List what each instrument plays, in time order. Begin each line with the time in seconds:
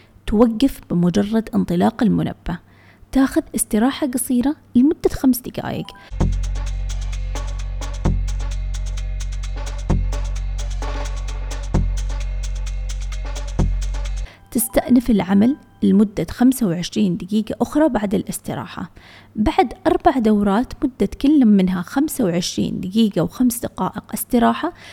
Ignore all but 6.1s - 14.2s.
6.20 analog synth bass F#1, ride, shaker
6.32 shaker
6.44 ride, shaker
6.55 snare, shaker
6.66 ride, shaker
6.90 open hi-hat, shaker
7.02 shaker
7.13 ride, shaker
7.35 snare, ride, shaker
7.48 shaker
7.59 ride, shaker
7.81 snare, ride, shaker
7.94 shaker
8.05 analog synth bass F#1, ride, shaker
8.28 ride, shaker
8.40 snare, shaker
8.51 ride, shaker
8.74 ride, shaker
8.86 shaker
8.97 ride, shaker
9.21 ride, shaker
9.32 ride, shaker
9.44 ride, shaker
9.56 snare
9.67 snare, ride, shaker
9.79 shaker
9.90 analog synth bass F#1, ride, shaker
10.13 snare, ride, shaker
10.25 shaker
10.36 ride, shaker
10.59 open hi-hat, shaker
10.71 shaker
10.82 snare, ride, shaker
10.88 snare, ride
10.94 snare, ride
11.00 snare, ride
11.05 ride, shaker
11.16 ride, shaker
11.28 ride, shaker
11.51 snare, ride, shaker
11.63 shaker
11.74 analog synth bass F#1, ride, shaker
11.97 ride, shaker
12.09 snare, shaker
12.20 ride, shaker
12.44 ride, shaker
12.56 shaker
12.67 ride, shaker
12.90 ride, shaker
13.01 ride, shaker
13.12 ride, shaker
13.25 snare
13.36 snare, ride, shaker
13.48 shaker
13.59 analog synth bass F#1, ride, shaker
13.82 ride, shaker
13.94 snare, shaker
14.05 ride, shaker
14.17 shaker